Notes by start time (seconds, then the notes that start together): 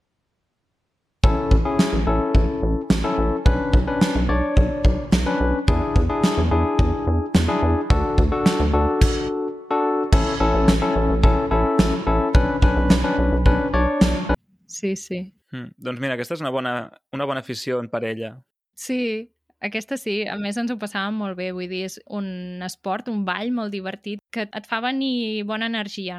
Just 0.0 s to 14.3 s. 1.24 A1 C#4 E4 A4, kick
1.51 A1, kick
1.65 C#4 E4 G#4
1.79 snare
1.93 A1
2.07 A1 C#4 E4 A4
2.35 A1, kick
2.63 A1
2.90 A1, snare
3.04 C#4 E4 A4
3.18 A1
3.46 B1 C#4 D4 B4, kick
3.73 B1, kick
3.87 C#4 D4 B4
4.01 snare
4.15 B1
4.29 B1 D4 C#5 D5
4.57 B1, kick
4.85 B1, kick
5.12 B1, snare
5.26 C#4 D4 B4
5.40 B1
5.68 E2 D4 E4 G#4, kick
5.96 E2, kick
6.10 D4 E4 G#4
6.24 snare
6.38 E2
6.51 E2 D4 E4 G#4
6.79 E2, kick
7.07 E2
7.35 E2, snare
7.48 D4 E4 G#4
7.63 E2
7.90 D2 D4 F#4 A4, kick
8.18 D2, kick
8.32 D4 F#4 A4
8.46 snare
8.60 D2
8.73 D2 D4 F#4 A4
9.01 kick, crash
9.71 D4 F#4 A4
10.12 A1 C#4 E4 A4, kick, crash
10.40 A1 C#4 E4 A4
10.54 A1
10.68 A1, snare
10.82 C#4 E4 A4
10.96 A1
11.10 A1
11.23 A1 C#4 E4 A4, kick
11.51 A1 C#4 E4 A4
11.79 A1, snare
12.07 A1 C#4 E4 A4
12.35 B1 C#4 D4 B4, kick
12.62 B1 C#4 D4 B4, kick
12.77 B1
12.90 B1, snare
13.04 C#4 D4 B4
13.18 B1
13.32 B1
13.46 B1 C#4 D4 B4, kick
13.74 B1 D4 C#5 D5
14.01 B1, snare
14.29 B1 C#4 D4 B4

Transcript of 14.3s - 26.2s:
sí, sí. Mm. Doncs mira, aquesta és una bona, una bona afició en parella. Sí, aquesta sí. A més, ens ho passàvem molt bé. Vull dir, és un esport, un ball molt divertit que et fa venir bona energia,